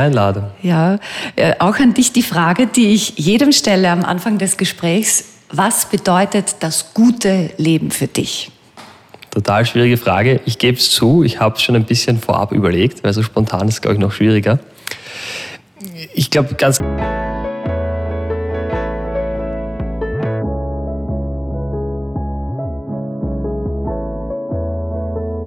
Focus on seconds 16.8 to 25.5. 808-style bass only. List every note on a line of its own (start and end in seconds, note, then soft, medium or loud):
16.80 17.00 C#2 loud
17.01 17.24 A1 loud
17.23 17.35 G#1 loud
17.33 17.44 A1 loud
17.66 18.69 E2 loud
18.73 19.76 A1 loud
19.80 20.13 A1 loud
20.12 20.22 E3 loud
20.23 20.43 A2 loud
20.44 21.06 C#2 loud
21.08 22.12 C#2 loud
22.16 22.49 C#2 loud
22.48 22.65 C#3 medium
22.64 22.79 C#2 loud
23.23 23.64 B1 loud
23.66 23.86 C#2 loud
23.87 24.10 A1 loud
24.08 24.21 G#1 loud
24.19 24.29 A1 loud
24.51 25.46 E2 loud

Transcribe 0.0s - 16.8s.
Einladung. Ja, äh, auch an dich die Frage, die ich jedem stelle am Anfang des Gesprächs. Was bedeutet das gute Leben für dich? Total schwierige Frage. Ich gebe es zu, ich habe es schon ein bisschen vorab überlegt, weil so spontan ist, glaube ich, noch schwieriger. Ich glaube, ganz